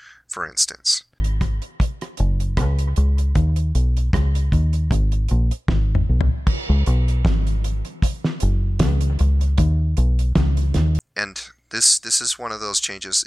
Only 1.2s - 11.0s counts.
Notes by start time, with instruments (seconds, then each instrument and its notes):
Already playing: fingered electric bass G#1
1.24 closed hi-hat
1.41 kick, cross-stick, closed hi-hat
1.62 closed hi-hat
1.80 kick, closed hi-hat
2.01 cross-stick, closed hi-hat
2.17 fingered electric bass F#1, closed hi-hat
2.40 closed hi-hat
2.57 fingered electric bass C#2, kick, cross-stick, closed hi-hat
2.79 closed hi-hat
2.96 fingered electric bass C#2, closed hi-hat
3.18 closed hi-hat
3.35 fingered electric bass D#2, kick, closed hi-hat
3.56 closed hi-hat
3.75 fingered electric bass B1, closed hi-hat
3.97 closed hi-hat
4.13 fingered electric bass C#2, kick, cross-stick, closed hi-hat
4.35 closed hi-hat
4.52 fingered electric bass D#2, kick, closed hi-hat
4.73 closed hi-hat
4.91 fingered electric bass G#1, kick, closed hi-hat
5.12 closed hi-hat
5.28 fingered electric bass A#1, closed hi-hat
5.51 closed hi-hat
5.68 fingered electric bass G#1, kick, snare
5.95 mid tom
6.09 fingered electric bass B1
6.21 floor tom
6.47 kick, crash
6.69 fingered electric bass C#2
6.86 fingered electric bass B1, closed hi-hat
7.08 closed hi-hat
7.25 fingered electric bass G#1, kick, snare, closed hi-hat
7.47 closed hi-hat
7.64 closed hi-hat
7.85 closed hi-hat
8.02 kick, closed hi-hat
8.24 snare
8.40 fingered electric bass F#1, closed hi-hat
8.79 fingered electric bass C#2, kick, snare, closed hi-hat
9.01 closed hi-hat
9.19 fingered electric bass C#2, closed hi-hat
9.41 closed hi-hat
9.58 fingered electric bass D#2, kick, closed hi-hat
9.97 fingered electric bass B1, closed hi-hat
10.19 closed hi-hat
10.35 fingered electric bass C#2, kick, snare, closed hi-hat
10.57 closed hi-hat
10.74 fingered electric bass D#2, snare, closed hi-hat
10.95 closed hi-hat